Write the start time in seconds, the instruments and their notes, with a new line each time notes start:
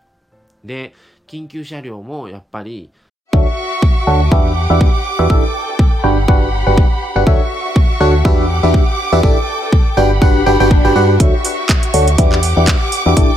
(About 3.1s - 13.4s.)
3.33 fm bass D2, fm electric piano D4 F#4 A4 C#5 E5, violin section F#4 E5 C#6, kick
3.82 kick
4.07 fm bass D2, fm electric piano D4 F#4 A4 C#5 F#5
4.31 fm bass E2, fm electric piano D4 F#4 G4 B4 E5, violin section G4 F#5 D6, kick
4.70 fm bass E2, fm electric piano D4 F#4 G4 B4 E5
4.81 kick
5.19 fm bass E2, fm electric piano D4 F#4 G4 B4 E5
5.30 fm bass A1, fm electric piano D4 E4 G4 A4 E5, violin section A4 G5, kick
5.79 kick
6.03 fm bass G1, fm electric piano D4 F#4 G4 B4 G5, violin section G4 F#5 B5
6.28 fm bass G1, fm electric piano D4 F#4 G4 B4 F#5, kick
6.67 fm bass G1, fm electric piano D4 F#4 G4 B4 F#5
6.77 kick
7.16 fm bass G1, fm electric piano D4 F#4 G4 B4 F#5
7.27 fm bass D2, fm electric piano D4 F#4 A4 C#5 E5, violin section F#4 E5 C#6, kick
7.76 kick
8.00 fm bass D2, fm electric piano D4 F#4 A4 C#5 F#5
8.25 fm bass E2, fm electric piano D4 F#4 G4 B4 E5, violin section G4 F#5 D6, kick
8.63 fm bass E2, fm electric piano D4 F#4 G4 B4 E5
8.74 kick
9.12 fm bass E2, fm electric piano D4 F#4 G4 B4 E5
9.23 fm bass A1, fm electric piano D4 E4 G4 A4 E5, violin section A4 G5, kick
9.72 kick
9.97 fm bass G1, fm electric piano D4 F#4 G4 B4 G5, violin section G4 F#5 B5
10.22 fm bass G1, fm electric piano D4 F#4 G4 B4 F#5, kick, swell
10.46 fm bass G1, fm electric piano D4 F#4 G4 B4 G5
10.60 fm bass G1, fm electric piano D4 F#4 G4 B4 G5
10.71 kick
10.85 fm bass G1, fm electric piano D4 F#4 G4 B4 G5
10.96 fm bass G2, fm electric piano D4 F#4 G4 B4 F#5
11.20 fm bass D2, fm electric piano D4 A4 C#5 E5, violin section F#4 E5 C#6, kick, closed hi-hat
11.45 open hi-hat
11.69 kick, clap, closed hi-hat
11.83 closed hi-hat
11.94 fm bass D2, fm electric piano D4 F#4 A4 C#5 F#5, open hi-hat
12.08 closed hi-hat
12.18 fm bass E2, fm electric piano D4 F#4 G4 B4 E5, violin section G4 F#5 D6, kick, closed hi-hat
12.32 clap
12.43 open hi-hat
12.57 fm bass E2, fm electric piano D4 F#4 G4 B4 E5
12.67 kick, clap, closed hi-hat
12.92 open hi-hat
13.06 fm bass E2, fm electric piano D4 F#4 G4 B4 E5
13.17 fm bass A1, fm electric piano D4 E4 G4 A4 E5, violin section A4 G5, kick, closed hi-hat